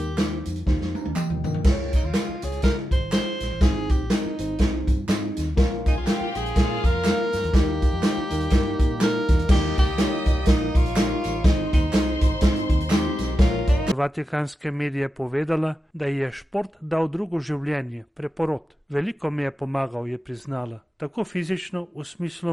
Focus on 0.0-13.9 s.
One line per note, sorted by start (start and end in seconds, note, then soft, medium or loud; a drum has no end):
0.00 0.43 D#2 loud
0.00 0.43 D#3 medium
0.00 0.63 G4 loud
0.00 0.11 A#4 medium
0.18 0.57 A#3 medium
0.18 0.57 D#4 medium
0.18 0.57 G4 medium
0.18 0.57 C5 medium
0.18 snare loud
0.18 clap medium
0.18 closed hi-hat medium
0.18 tambourine medium
0.45 0.62 F2 medium
0.45 closed hi-hat medium
0.45 tambourine soft
0.56 closed hi-hat medium
0.66 0.78 D#2 medium
0.66 1.06 A#3 medium
0.66 1.06 D#4 medium
0.66 1.06 G4 medium
0.66 1.06 C5 medium
0.66 kick medium
0.66 snare medium
0.81 0.92 F2 medium
0.81 snare soft
0.95 1.15 A#5 medium
0.95 high tom medium
0.95 tambourine soft
1.05 1.14 D#2 medium
1.05 high tom medium
1.16 1.44 G4 medium
1.16 1.44 D#5 medium
1.16 1.43 G5 medium
1.16 clap loud
1.16 mid tom medium
1.16 tambourine loud
1.30 1.41 D#2 medium
1.30 mid tom medium
1.44 1.60 D#3 medium
1.44 1.92 A#4 medium
1.44 1.64 D#5 medium
1.44 1.91 G5 medium
1.44 floor tom medium
1.44 tambourine medium
1.54 floor tom medium
1.64 1.94 C#2 loud
1.64 2.39 C#3 medium
1.64 2.04 C#4 loud
1.64 2.04 F4 loud
1.64 2.04 G#4 medium
1.64 1.72 C5 medium
1.64 kick loud
1.64 snare loud
1.64 crash loud
1.64 tambourine soft
1.72 2.07 C#5 loud
1.93 2.07 D#4 medium
1.93 kick medium
1.93 closed hi-hat medium
1.93 tambourine soft
2.04 2.11 D#2 medium
2.04 2.46 F4 medium
2.14 2.36 C#4 medium
2.14 2.36 F4 medium
2.14 2.36 G#4 medium
2.14 2.36 D#5 medium
2.14 snare loud
2.14 clap medium
2.14 closed hi-hat medium
2.14 tambourine medium
2.28 muted fingered electric bass stroke soft
2.42 2.58 C#2 medium
2.42 2.58 C#4 medium
2.42 2.59 F4 medium
2.42 2.63 G#4 medium
2.42 2.59 G#4 medium
2.42 2.59 C#5 medium
2.42 closed hi-hat medium
2.42 tambourine soft
2.52 closed hi-hat soft
2.62 2.93 C#3 loud
2.62 3.02 C#4 medium
2.62 2.70 E4 medium
2.62 3.03 G#4 medium
2.62 2.76 A#4 loud
2.62 3.03 D#5 medium
2.62 kick medium
2.62 snare loud
2.62 closed hi-hat medium
2.70 3.05 F4 medium
2.91 3.18 G#1 medium
2.91 3.11 C5 loud
2.91 kick medium
2.91 closed hi-hat medium
2.91 tambourine soft
3.12 3.52 C#4 medium
3.12 3.51 F4 medium
3.12 3.52 G#4 medium
3.12 3.63 C5 loud
3.12 3.52 C5 medium
3.12 snare loud
3.12 clap loud
3.12 closed hi-hat medium
3.12 tambourine medium
3.40 3.49 A#1 medium
3.40 snare soft
3.40 closed hi-hat medium
3.40 tambourine medium
3.51 3.59 A1 medium
3.61 3.90 G#1 loud
3.61 4.36 G#2 medium
3.61 4.01 C4 medium
3.61 4.01 D#4 medium
3.61 3.93 G#4 loud
3.61 4.01 G#4 medium
3.61 4.01 C5 medium
3.61 kick loud
3.61 snare loud
3.61 closed hi-hat medium
3.61 tambourine medium
3.89 4.12 G4 medium
3.89 kick medium
3.89 closed hi-hat medium
3.89 tambourine medium
4.01 4.08 A#1 medium
4.10 4.32 C4 medium
4.10 4.32 D#4 medium
4.10 4.89 D#4 medium
4.10 4.32 G#4 medium
4.10 4.33 A#4 medium
4.10 snare loud
4.10 clap medium
4.10 closed hi-hat medium
4.10 tambourine medium
4.25 muted fingered electric bass stroke soft
4.39 4.54 G#1 medium
4.39 4.54 C4 medium
4.39 4.55 D#4 medium
4.39 4.55 G#4 medium
4.39 4.55 C5 medium
4.39 closed hi-hat medium
4.39 tambourine medium
4.58 4.81 C2 loud
4.58 4.98 C4 medium
4.58 4.98 D#4 medium
4.58 4.99 G#4 medium
4.58 4.99 C5 medium
4.58 kick medium
4.58 snare loud
4.58 closed hi-hat medium
4.58 tambourine soft
4.87 5.03 G2 medium
4.87 kick medium
4.87 closed hi-hat medium
4.87 tambourine soft
5.07 5.30 G#2 loud
5.07 5.47 C4 medium
5.07 5.47 D#4 medium
5.07 5.47 G#4 medium
5.07 5.48 D#5 loud
5.07 snare loud
5.07 clap loud
5.07 closed hi-hat medium
5.07 tambourine loud
5.37 5.58 D#2 medium
5.37 snare soft
5.37 closed hi-hat medium
5.37 tambourine medium
5.57 5.87 A#1 loud
5.57 6.31 A#2 medium
5.57 7.52 F3 medium
5.57 5.96 A#3 loud
5.57 9.46 A#3 medium
5.57 5.96 C#4 loud
5.57 7.52 C#4 medium
5.57 5.96 F4 loud
5.57 7.52 F4 medium
5.57 5.96 A#4 loud
5.57 kick loud
5.57 snare loud
5.57 closed hi-hat medium
5.57 tambourine medium
5.86 5.97 D#4 medium
5.86 6.03 G#4 medium
5.86 6.03 G#5 medium
5.86 kick medium
5.86 closed hi-hat medium
5.86 tambourine soft
5.97 6.04 C2 medium
5.97 6.38 F4 medium
6.06 6.28 A#3 medium
6.06 6.28 C#4 medium
6.06 6.28 F4 medium
6.06 6.53 G4 loud
6.06 6.28 A#4 medium
6.06 6.53 G5 loud
6.06 snare loud
6.06 clap medium
6.06 closed hi-hat medium
6.06 tambourine medium
6.21 muted fingered electric bass stroke soft
6.35 6.51 A#1 medium
6.35 6.51 A#3 medium
6.35 6.51 C#4 medium
6.35 6.51 F4 medium
6.35 6.51 G#4 medium
6.35 6.87 G#4 loud
6.35 closed hi-hat medium
6.35 tambourine medium
6.46 closed hi-hat soft
6.55 6.78 A#2 loud
6.55 6.94 A#3 medium
6.55 6.94 C#4 medium
6.55 7.30 F4 loud
6.55 6.95 F4 medium
6.55 6.95 A#4 medium
6.55 7.30 F5 loud
6.55 kick medium
6.55 snare loud
6.55 closed hi-hat medium
6.55 tambourine soft
6.84 7.10 F2 medium
6.84 7.56 A#4 loud
6.84 kick medium
6.84 closed hi-hat medium
6.84 tambourine soft
7.04 7.43 A#3 medium
7.04 7.43 C#4 medium
7.04 7.43 F4 medium
7.04 7.43 A#4 medium
7.04 snare loud
7.04 clap loud
7.04 closed hi-hat medium
7.04 tambourine loud
7.33 7.41 G2 medium
7.33 snare soft
7.33 closed hi-hat medium
7.33 tambourine medium
7.44 7.51 E2 medium
7.44 closed hi-hat soft
7.53 7.83 D#2 loud
7.53 8.27 D#3 medium
7.53 9.48 G3 medium
7.53 7.92 A#3 loud
7.53 7.92 D#4 medium
7.53 9.47 D#4 medium
7.53 7.93 G4 medium
7.53 9.48 G4 medium
7.53 9.01 G4 loud
7.53 7.93 A#4 medium
7.53 kick loud
7.53 snare loud
7.53 closed hi-hat medium
7.53 tambourine medium
7.82 kick medium
7.82 closed hi-hat medium
7.82 tambourine soft
7.93 8.00 F2 medium
8.02 8.24 A#3 medium
8.02 8.24 D#4 medium
8.02 8.24 G4 medium
8.02 8.24 C5 medium
8.02 snare loud
8.02 clap medium
8.02 closed hi-hat medium
8.02 tambourine medium
8.17 muted fingered electric bass stroke soft
8.30 8.46 D#2 loud
8.30 8.46 A#3 medium
8.30 8.46 D#4 medium
8.30 8.46 G4 medium
8.30 8.46 A#4 medium
8.30 closed hi-hat medium
8.30 tambourine medium
8.40 closed hi-hat soft
8.50 8.90 A#3 medium
8.50 8.90 D#4 medium
8.50 8.90 G4 medium
8.50 8.59 G#4 medium
8.50 kick loud
8.50 snare loud
8.50 closed hi-hat loud
8.50 tambourine soft
8.58 8.93 A#4 loud
8.79 9.17 A#2 medium
8.79 kick medium
8.79 closed hi-hat medium
8.79 tambourine soft
8.99 9.39 A#3 medium
8.99 9.39 D#4 medium
8.99 9.39 G4 medium
8.99 9.07 A4 medium
8.99 9.47 A#4 loud
8.99 snare loud
8.99 clap loud
8.99 closed hi-hat medium
8.99 tambourine loud
9.06 9.42 A#4 loud
9.28 9.44 E2 medium
9.28 kick loud
9.28 snare soft
9.28 closed hi-hat medium
9.28 tambourine medium
9.39 closed hi-hat soft
9.49 9.71 D#2 loud
9.49 10.23 D#3 medium
9.49 11.43 G3 medium
9.49 9.88 A#3 medium
9.49 11.43 A#3 medium
9.49 9.88 D#4 medium
9.49 13.36 D#4 medium
9.49 9.88 G4 medium
9.49 11.43 G4 medium
9.49 9.77 G4 loud
9.49 9.88 A#4 medium
9.49 9.56 D5 medium
9.49 10.73 D#5 medium
9.49 10.73 D#6 loud
9.49 kick loud
9.49 snare loud
9.49 crash loud
9.49 tambourine medium
9.55 9.91 D#5 medium
9.78 10.04 C#2 medium
9.78 10.49 G4 loud
9.78 kick medium
9.78 closed hi-hat medium
9.78 tambourine medium
9.98 10.37 A#3 medium
9.98 10.37 D#4 medium
9.98 10.37 G4 medium
9.98 10.37 A#4 medium
9.98 10.37 C#5 medium
9.98 snare loud
9.98 clap medium
9.98 closed hi-hat loud
9.98 tambourine medium
10.26 10.34 C#2 loud
10.26 kick medium
10.26 closed hi-hat medium
10.26 tambourine medium
10.37 10.45 C2 medium
10.46 10.69 A#1 loud
10.46 10.85 A#3 medium
10.46 10.85 D#4 medium
10.46 10.78 D#4 medium
10.46 10.85 G4 medium
10.46 10.86 A#4 medium
10.46 10.86 D#5 medium
10.46 kick medium
10.46 snare loud
10.46 closed hi-hat loud
10.75 11.12 A#1 medium
10.75 11.46 F4 loud
10.75 11.43 C#5 medium
10.75 11.43 C#6 medium
10.75 kick medium
10.75 closed hi-hat medium
10.75 tambourine soft
10.86 closed hi-hat medium
10.95 11.34 A#3 medium
10.95 11.34 D#4 medium
10.95 11.03 F#4 medium
10.95 11.35 A#4 medium
10.95 11.35 D#5 medium
10.95 snare loud
10.95 clap loud
10.95 closed hi-hat medium
10.95 tambourine loud
11.02 11.37 G4 medium
11.24 11.40 A1 medium
11.24 closed hi-hat medium
11.24 tambourine medium
11.44 11.66 G#1 loud
11.44 12.18 G#2 medium
11.44 13.37 D#3 medium
11.44 13.37 G#3 medium
11.44 11.83 C4 medium
11.44 13.37 C4 medium
11.44 11.83 D#4 medium
11.44 11.73 D#4 loud
11.44 11.83 G#4 medium
11.44 13.35 C5 medium
11.44 11.83 C5 medium
11.44 11.83 D#5 medium
11.44 13.35 C6 loud
11.44 kick loud
11.44 snare loud
11.44 closed hi-hat medium
11.44 tambourine medium
11.73 11.88 D#2 medium
11.73 12.67 D#4 medium
11.73 kick medium
11.73 closed hi-hat medium
11.73 tambourine medium
11.93 12.15 C2 loud
11.93 12.32 C4 medium
11.93 12.32 D#4 medium
11.93 12.32 G#4 medium
11.93 12.32 C5 medium
11.93 12.32 D#5 medium
11.93 snare loud
11.93 clap medium
11.93 closed hi-hat loud
11.93 tambourine medium
12.21 12.36 G#1 loud
12.21 kick medium
12.21 closed hi-hat medium
12.21 tambourine medium
12.41 12.63 G#2 loud
12.41 12.80 C4 loud
12.41 12.80 D#4 medium
12.41 12.80 G#4 medium
12.41 12.81 C5 medium
12.41 12.80 D#5 loud
12.41 kick medium
12.41 snare loud
12.41 closed hi-hat medium
12.41 tambourine soft
12.56 closed hi-hat medium
12.70 13.07 D#2 medium
12.70 kick medium
12.70 closed hi-hat medium
12.80 closed hi-hat medium
12.90 13.29 G#3 medium
12.90 13.29 C4 medium
12.90 13.29 D#4 medium
12.90 13.37 G4 medium
12.90 13.29 C5 medium
12.90 13.29 D#5 medium
12.90 snare loud
12.90 clap loud
12.90 closed hi-hat medium
12.90 tambourine loud
13.19 13.34 B1 medium
13.19 snare soft
13.19 closed hi-hat medium
13.19 tambourine medium
13.38 13.61 A#1 loud
13.38 13.92 A#2 medium
13.38 13.92 F3 medium
13.38 13.77 A#3 medium
13.38 13.92 A#3 medium
13.38 13.77 C#4 medium
13.38 13.92 C#4 medium
13.38 13.78 F4 medium
13.38 13.92 F4 medium
13.38 13.67 F4 loud
13.38 13.92 A#4 medium
13.38 13.78 A#4 medium
13.38 13.78 C#5 medium
13.38 13.92 A#5 medium
13.38 kick loud
13.38 snare loud
13.38 closed hi-hat medium
13.38 tambourine medium
13.67 13.92 G#1 medium
13.67 13.92 D#4 loud
13.67 kick medium
13.67 closed hi-hat medium
13.67 tambourine medium
13.87 13.92 A#3 medium
13.87 13.92 C#4 medium
13.87 13.92 F4 medium
13.87 13.92 A#4 medium
13.87 13.92 B4 medium
13.87 snare loud
13.87 clap medium
13.87 closed hi-hat medium
13.87 tambourine medium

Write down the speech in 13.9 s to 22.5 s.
vatikanske medije povedala, da ji je šport dal drugo življenje, preporod. Veliko mi je pomagal, je priznala, tako fizično v smislu